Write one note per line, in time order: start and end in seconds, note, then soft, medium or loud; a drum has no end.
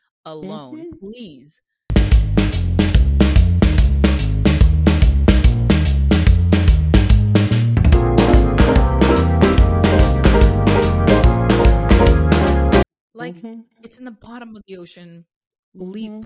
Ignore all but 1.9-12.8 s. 1.96 2.10 G1 medium
1.96 kick medium
1.96 snare loud
1.96 closed hi-hat medium
2.11 2.47 G#1 medium
2.11 kick loud
2.11 closed hi-hat medium
2.37 snare medium
2.37 closed hi-hat medium
2.53 2.88 F1 medium
2.53 closed hi-hat medium
2.79 snare medium
2.79 closed hi-hat medium
2.94 3.30 C#2 medium
2.94 kick loud
2.94 closed hi-hat medium
3.20 snare loud
3.20 closed hi-hat medium
3.36 3.58 F2 medium
3.36 kick medium
3.36 closed hi-hat loud
3.62 3.76 D#2 medium
3.62 kick medium
3.62 snare loud
3.62 closed hi-hat medium
3.78 4.13 C#2 medium
3.78 kick loud
3.78 closed hi-hat medium
4.04 snare loud
4.04 closed hi-hat medium
4.19 4.41 G#1 medium
4.19 closed hi-hat medium
4.45 4.59 D2 medium
4.45 snare medium
4.45 closed hi-hat medium
4.61 4.96 D#2 medium
4.61 kick loud
4.61 closed hi-hat medium
4.87 snare loud
4.87 closed hi-hat medium
5.02 5.24 C#2 medium
5.02 kick medium
5.02 closed hi-hat medium
5.28 5.42 C2 medium
5.28 kick medium
5.28 snare loud
5.28 closed hi-hat loud
5.44 5.66 A#1 medium
5.44 kick loud
5.44 closed hi-hat medium
5.70 5.83 D#2 medium
5.70 snare loud
5.70 closed hi-hat medium
5.85 6.08 C#2 medium
5.85 closed hi-hat medium
6.11 6.25 E2 medium
6.11 snare medium
6.11 closed hi-hat medium
6.27 6.68 F2 medium
6.27 kick medium
6.27 closed hi-hat medium
6.52 snare loud
6.52 closed hi-hat medium
6.68 6.90 D#2 medium
6.68 kick medium
6.68 closed hi-hat loud
6.94 7.08 G2 medium
6.94 kick medium
6.94 snare loud
6.94 closed hi-hat medium
7.10 7.45 G#2 medium
7.10 kick medium
7.10 closed hi-hat medium
7.35 snare loud
7.35 closed hi-hat medium
7.51 7.73 A#2 medium
7.51 snare soft
7.77 7.90 A1 medium
7.77 mid tom medium
7.85 floor tom medium
7.92 8.28 A#1 medium
7.92 8.56 A#2 medium
7.92 8.75 D3 medium
7.92 12.83 A#3 medium
7.92 9.57 C4 medium
7.92 8.75 G#4 medium
7.92 kick loud
7.92 closed hi-hat medium
8.18 8.22 D4 soft
8.18 8.23 A#4 medium
8.18 snare loud
8.18 clap medium
8.18 closed hi-hat medium
8.26 8.34 G#3 medium
8.26 8.35 C4 medium
8.26 8.35 D4 medium
8.26 8.35 F4 medium
8.33 8.56 G#1 medium
8.33 kick medium
8.33 closed hi-hat loud
8.59 8.73 A#1 medium
8.59 8.64 D4 soft
8.59 8.64 A#4 medium
8.59 kick loud
8.59 snare loud
8.59 clap loud
8.59 closed hi-hat loud
8.67 8.75 G#3 medium
8.67 8.75 C4 medium
8.67 8.76 D4 medium
8.67 8.76 A#4 medium
8.75 9.11 C2 medium
8.75 9.39 C3 medium
8.75 9.57 E3 medium
8.75 9.58 G4 medium
8.75 kick loud
8.75 closed hi-hat medium
9.01 9.05 E4 soft
9.01 9.06 A#4 soft
9.01 snare loud
9.01 clap medium
9.01 closed hi-hat medium
9.08 9.17 G3 medium
9.08 9.17 C4 medium
9.08 9.17 E4 medium
9.08 9.17 A#4 medium
9.16 9.44 E2 medium
9.16 closed hi-hat medium
9.42 9.56 E1 medium
9.42 9.51 G3 medium
9.42 9.51 C4 medium
9.42 9.51 E4 medium
9.42 9.51 G4 loud
9.42 snare medium
9.42 clap medium
9.42 closed hi-hat medium
9.58 10.01 F1 medium
9.58 11.22 D#3 medium
9.58 11.22 G#3 medium
9.58 11.22 G4 medium
9.58 kick loud
9.58 closed hi-hat medium
9.84 9.88 G4 medium
9.84 9.88 A#4 medium
9.84 snare loud
9.84 clap medium
9.84 closed hi-hat medium
9.91 10.00 G#3 medium
9.91 10.00 D#4 medium
9.91 10.00 G4 medium
9.91 10.00 C5 medium
9.99 10.21 C2 medium
9.99 kick medium
9.99 closed hi-hat loud
10.24 10.39 G#1 medium
10.24 10.29 G4 soft
10.24 10.29 C5 medium
10.24 kick loud
10.24 snare loud
10.24 clap loud
10.24 closed hi-hat medium
10.33 10.41 G#3 medium
10.33 10.41 D#4 medium
10.33 10.41 G4 medium
10.33 10.42 A#4 medium
10.41 10.76 G1 loud
10.41 kick loud
10.41 closed hi-hat medium
10.66 10.71 G4 soft
10.66 10.71 A#4 soft
10.66 snare medium
10.66 clap loud
10.66 closed hi-hat medium
10.75 10.83 G#3 medium
10.75 10.83 D#4 medium
10.75 10.83 G4 medium
10.75 10.83 A#4 medium
10.82 11.04 F1 medium
10.82 closed hi-hat medium
11.08 11.21 A1 medium
11.08 11.16 G#3 medium
11.08 11.16 D#4 medium
11.08 11.17 G4 medium
11.08 11.17 C5 medium
11.08 snare medium
11.08 clap medium
11.08 closed hi-hat medium
11.24 11.59 A#1 medium
11.24 11.87 A#2 medium
11.24 12.83 F3 medium
11.24 12.83 C#4 medium
11.24 12.83 G#4 medium
11.24 kick loud
11.24 closed hi-hat medium
11.49 11.54 F4 soft
11.49 11.54 A#4 medium
11.49 snare loud
11.49 clap medium
11.49 closed hi-hat medium
11.58 11.66 G#3 medium
11.58 11.66 C#4 medium
11.58 11.66 F4 medium
11.58 11.66 A#4 medium
11.65 11.87 G#1 medium
11.65 kick medium
11.65 closed hi-hat loud
11.90 12.04 F1 medium
11.90 11.95 F4 medium
11.90 11.96 A#4 soft
11.90 kick medium
11.90 snare loud
11.90 clap medium
11.90 closed hi-hat loud
11.99 12.07 G#3 medium
11.99 12.07 C#4 medium
11.99 12.07 F4 medium
11.99 12.07 A#4 medium
12.06 12.41 D#2 medium
12.06 kick loud
12.06 closed hi-hat medium
12.32 12.36 F4 soft
12.32 12.37 A#4 soft
12.32 snare loud
12.32 clap loud
12.32 closed hi-hat medium
12.40 12.48 G#3 medium
12.40 12.48 C#4 medium
12.40 12.48 F4 medium
12.40 12.48 G4 medium
12.47 12.69 C#2 medium
12.47 closed hi-hat medium
12.73 12.83 B1 medium
12.73 12.81 G#3 medium
12.73 12.81 C#4 medium
12.73 12.81 F4 medium
12.73 12.82 G4 medium
12.73 snare medium
12.73 clap medium
12.73 closed hi-hat medium